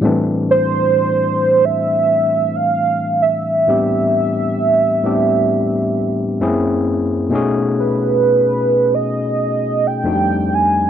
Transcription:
X:1
M:4/4
L:1/16
Q:"Swing 16ths" 1/4=66
K:Am
V:1 name="Soft synth lead"
z2 c4- c e4 f3 e2- | e12- e2 z2 | z2 B4- B ^d4 g3 ^g2 |]
V:2 name="Tine electric piano"
[A,,E,G,A,CD]16 | [A,,G,B,CDG]6 [A,,G,B,CDG]6 [^F,,^G,^A,C^CE^G]4 | [B,,A,^C^D^F^G]12 [=F,,=G,A,=C=D_E^F]4 |]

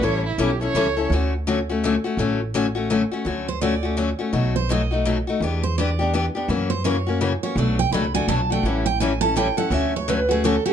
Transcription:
X:1
M:3/4
L:1/16
Q:"Swing" 1/4=167
K:D
V:1 name="Steel-string acoustic guitar"
z12 | z12 | z12 | z2 =c2 d4 z4 |
z2 =c2 ^d4 z4 | z2 =c2 d4 z4 | z2 =c2 ^c4 z2 c2 | d2 g2 b2 ^g2 a2 =g2 |
f2 g2 ^g2 a2 =g2 f2 | e2 c2 B2 ^G2 A2 =G2 |]
V:2 name="Violin"
c2 E2 G2 c6 | z12 | z12 | z12 |
z12 | z12 | z12 | z12 |
z12 | z12 |]
V:3 name="Steel-string acoustic guitar"
[E,G,CEA]2 z2 [E,G,CEA] z [CEA]2 [E,G,CEA] z [CEA]2 | [D,F,A,CF]2 z2 [D,F,A,CF] z [A,CF]2 [D,F,A,CF] z [A,CF]2 | [D,F,A,CF]2 z2 [D,F,A,CF] z [A,CF]2 [D,F,A,CF] z [A,CF]2 | [D,F,A,CF]2 z2 [D,F,A,CF] z [A,CF]2 [D,F,A,CF] z [A,CF]2 |
[B,,F,A,^DF]2 z2 [B,,F,A,DF] z [A,DF]2 [B,,F,A,DF] z [A,DF]2 | [E,B,DG]2 z2 [E,B,DG] z [B,DG]2 [E,B,DG] z [B,DG]2 | [C,E,^A,CF]2 z2 [C,E,A,CF] z [A,CF]2 [C,E,A,CF] z [A,CF]2 | [B,,F,A,DF]2 z2 [B,,F,A,DF] z [A,DF]2 [B,,F,A,DF] z [A,DF]2 |
[E,G,CEA]2 z2 [E,G,CEA] z [CEA]2 [E,G,CEA] z [CEA]2 | [D,F,A,CF]2 z2 [D,F,A,CF] z [A,CF]2 [D,F,A,CF] z [A,CF]2 |]
V:4 name="Upright bass" clef=bass
A,,,4 B,,,4 C,,4 | D,,12 | A,,,12 | D,,12 |
B,,,12 | E,,12 | F,,12 | B,,,4 C,,4 B,,,4 |
A,,,12 | D,,12 |]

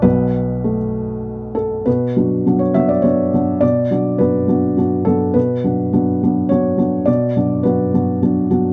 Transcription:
X:1
M:3/4
L:1/16
Q:1/4=103
K:Bm
V:1 name="Felt piano"
B8- B2 A2 | B4- B c e d c4 | d4 B4 z2 A2 | B8 c4 |
d4 B4 z4 |]
V:2 name="Felt piano"
[B,,,B,,F,]4 A,8 | B,,2 [F,B,D]2 [F,B,D]2 [F,B,D]2 [F,B,D]2 [F,B,D]2 | B,,2 [F,B,D]2 [F,B,D]2 [F,B,D]2 [F,B,D]2 [F,B,D]2 | B,,2 [F,B,D]2 [F,B,D]2 [F,B,D]2 [F,B,D]2 [F,B,D]2 |
B,,2 [F,B,D]2 [F,B,D]2 [F,B,D]2 [F,B,D]2 [F,B,D]2 |]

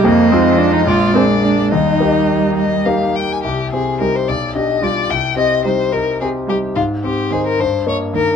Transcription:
X:1
M:6/8
L:1/16
Q:3/8=72
K:Eb
V:1 name="Violin"
e6 d6 | e6 e2 f2 g a | [K:Cm] G2 A2 B c d2 e2 d2 | g2 e2 c2 B2 A2 G2 |
F2 G2 A B c2 _d2 B2 |]
V:2 name="Grand piano"
F,,2 [A,EF]4 B,,,2 [B,DA]4 | E,,2 [B,EG]6 [B,EG]4 | [K:Cm] C,,2 [CG]2 [EG]2 =B,,,2 [DG]2 [FG]2 | C,,2 [CG]2 [EG]2 [EG]2 [CG]2 [EG]2 |
A,,2 [Cc]2 [Ec]2 G,,2 [B,e]2 [Ee]2 |]
V:3 name="Viola"
B,2 C2 D E F2 C2 D2 | E8- E2 z2 | [K:Cm] z4 E2 z4 F2 | z4 E2 z4 E2 |
z4 C2 z4 B,2 |]
V:4 name="Cello" clef=bass
F,6 A,6 | G,8- G,2 z2 | [K:Cm] z4 G,2 z4 G,2 | z4 G,2 z4 G,2 |
z4 E,2 z4 E,2 |]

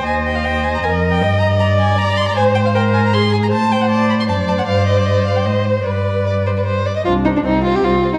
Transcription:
X:1
M:3/4
L:1/16
Q:1/4=155
K:Cm
V:1 name="Violin"
a2 g f g2 a b a3 g- | g2 b2 b2 a2 b2 c' b | a2 g f g2 a b c'2 a b | =a2 g ^f a2 =b c' a2 a f |
f2 e d e2 f g e2 c2 | d8 z4 | c2 c2 c2 c2 c2 c2 |]
V:2 name="Viola"
e12- | e4 d8 | c4 B4 A4 | c4 d4 c4- |
c12 | =B8- B2 z2 | D4 C8 |]
V:3 name="Violin"
c4 c4 B4 | e8 d4 | c8 A4 | c8 d4 |
d8 c4 | =B4 d2 c B c2 d e | F2 E D E2 F G F3 E |]
V:4 name="Cello" clef=bass
E,,8 F,,4 | G,,12 | A,,12 | =A,,8 ^F,,4 |
G,,8 A,,4 | G,,8- G,,2 z2 | C,,4 C,,4 C,,4 |]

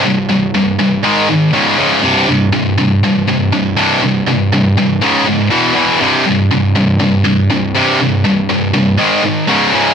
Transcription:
X:1
M:4/4
L:1/8
Q:1/4=121
K:none
V:1 name="Distorted electric guitar" clef=bass
[C,,G,,] [C,,G,,] [C,,G,,] [C,,G,,] [_A,,_E,_A,] [A,,E,] [_D,,A,,_D,] [D,,A,,D,] | [C,,G,,C,] [C,,G,,] [C,,G,,] [C,,G,,] [C,,G,,] [C,,G,,] [C,,G,,] [C,,G,,C,] | [C,,G,,] [C,,G,,] [C,,G,,] [C,,G,,] [_D,,_A,,_D,] [D,,A,,] [E,,B,,E,] [E,,B,,E,] | [C,,G,,C,] [C,,G,,] [C,,G,,] [C,,G,,] [C,,G,,] [C,,G,,] [C,,G,,] [C,,G,,C,] |
[C,,G,,] [C,,G,,] [C,,G,,] [C,,G,,] [_A,,_E,_A,] [A,,E,] [_D,,A,,_D,] [D,,A,,D,] |]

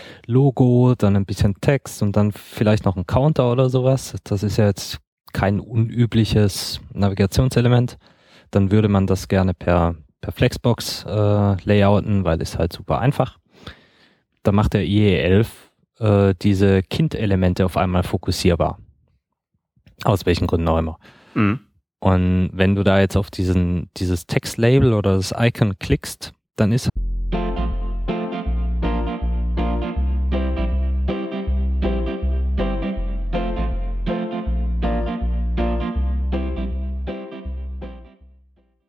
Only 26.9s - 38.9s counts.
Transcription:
X:1
M:4/4
L:1/16
Q:"Swing 16ths" 1/4=80
K:Cmix
V:1 name="Upright piano"
z2 [CFA] z3 [CFA] z3 [DFB] z3 [DFB] [FB] | z2 [EGc] z3 [EGc] z3 [EGc] z3 [EGc] [Gc] | z2 [FAc] z3 [FAc] z3 [FBd] z3 [FBd] [Bd] | z2 [EGc] z3 [EGc] z3 [EGc] z3 [EGc] [Gc] |]
V:2 name="Clean electric guitar"
z2 [F,A,CF] [F,A,CF] z2 [F,A,CF] [F,A,CF] z2 [F,B,DF] [F,B,DF] z2 [F,B,DF] [F,B,DF] | z2 [G,CEG] [G,CEG] z2 [G,CEG] [G,CEG] z2 [G,CEG] [G,CEG] z2 [G,CEG] [G,CEG] | z2 [F,A,CF] [F,A,CF] z2 [F,A,CF] [F,A,CF] z2 [F,B,DF] [F,B,DF] z2 [F,B,DF] [F,B,DF] | z2 [G,CEG] [G,CEG] z2 [G,CEG] [G,CEG] z2 [G,CEG] [G,CEG] z2 [G,CEG] [G,CEG] |]
V:3 name="Sub bass" clef=bass
F,,,3 A,,, F,,,2 z2 B,,,2 A,,, z B,,,2 B,,, z | C,,3 B,,, C,,2 z2 C,,2 B,,, z C,,2 G,,, z | F,,,3 A,,, F,,,2 z2 B,,,2 A,,, z B,,,2 B,,, z | C,,3 B,,, C,,2 z2 C,,2 B,,, z C,,2 B,,, z |]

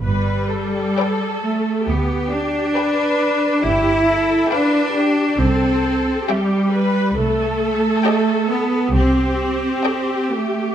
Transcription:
X:1
M:4/4
L:1/8
Q:1/4=67
K:G
V:1 name="Violin section"
z2 g2 z2 g2 | z2 g2 z2 g2 | z2 g2 z2 g2 |]
V:2 name="Violin section"
z2 [Bd]2 z2 [Bd]2 | z2 [B=f]2 z2 [Ge]2 | z2 [G_e]2 z2 [Ae]2 |]
V:3 name="Viola section"
B A3 G2 B2 | G A B G A2 G B | A4 G4 |]
V:4 name="Cello section"
G,3 A, B, D3 | E2 D2 C2 G,2 | A,3 B, C3 A, |]
V:5 name="Double bass section" clef=bass
G,,,2 z2 D,,2 z2 | G,,,2 z2 C,,2 z2 | C,,2 z2 C,,2 z2 |]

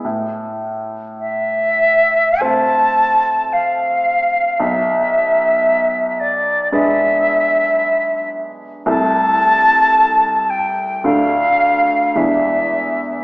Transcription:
X:1
M:4/4
L:1/8
Q:1/4=55
K:Am
V:1 name="Flute"
z2 e2 a2 f2 | e3 d e3 z | a3 g f2 e2 |]
V:2 name="Grand piano"
A,,4 [A,Cc]4 | B,,,4 [^G,DB]4 | [C,,A,EA]4 [D,,A,DA]2 [E,,^G,DE]2 |]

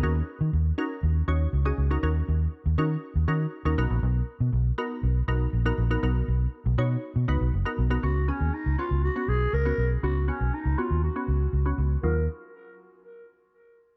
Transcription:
X:1
M:4/4
L:1/16
Q:1/4=120
K:Ebm
V:1 name="Clarinet"
z16 | z16 | z16 | z16 |
G2 D2 E2 F2 G2 A2 B3 z | G2 D2 E2 F2 G6 z2 | B2 z12 z2 |]
V:2 name="Synth pluck"
[DEGB]4- [DEGB] z [DEGB]3 z [DEGd]2 z [DEGA]2 [DEGB] | [DEGB]4- [DEGB] z [DEGB]3 z [DEGB]2 z [DEGB] [=B,^D^F^A]2- | [=B,^D^F^A]4 z2 [B,DFA]3 z [B,DFA]2 z [B,DFA]2 [B,DFA] | [=B,^D^F^A]4- [B,DFA] z [B,DF_d]3 z [B,^DF=B]2 z [B,DFA]2 [B,DFA] |
[CDG]2 [CDA]3 z [CDG]2 z [CDG]3 z [CDG]2 z | [CDG]2 [CDG]3 z [CDG]2 z [CDG]3 z [CDG]2 z | [G,EF]2 z12 z2 |]
V:3 name="Fingered electric bass" clef=bass
E,,2 z E, E,,2 z2 E,,2 E,,2 D,,2 D,,2 | E,,2 E,,2 z E,, E,2 z E,, E,2 z E,, =B,,, ^A,,, | =B,,,2 z =B,, B,,,2 z2 B,,,2 B,,,2 ^A,,,2 A,,,2 | =B,,,2 B,,,2 z B,,, =B,,2 z B,, D,, B,,, ^F,,, z B,,,2 |
D,,3 E,, z D,, z D,,2 z C,,2 D,,2 C,,2 | D,,3 C,, z D,, z E,,2 z D,,2 D,,2 D,,2 | E,,2 z12 z2 |]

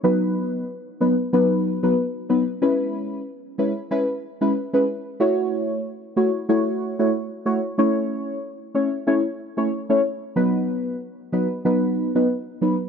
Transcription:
X:1
M:4/4
L:1/16
Q:"Swing 16ths" 1/4=93
K:E
V:1 name="Synth stab"
[F,B,DB]4 z2 [F,B,DB] z [F,B,DB]3 [F,B,DB] z2 [F,B,DB] z | [G,CEB]4 z2 [G,CEB] z [G,CEB] z2 [G,CEB] z [G,CEB] z2 | [A,EFc]4 z2 [A,EFc] z [A,EFc]3 [A,EFc] z2 [A,EFc] z | [A,CEc]4 z2 [A,CEc] z [A,CEc] z2 [A,CEc] z [A,CEc] z2 |
[F,B,DB]4 z2 [F,B,DB] z [F,B,DB]3 [F,B,DB] z2 [F,B,DB] z |]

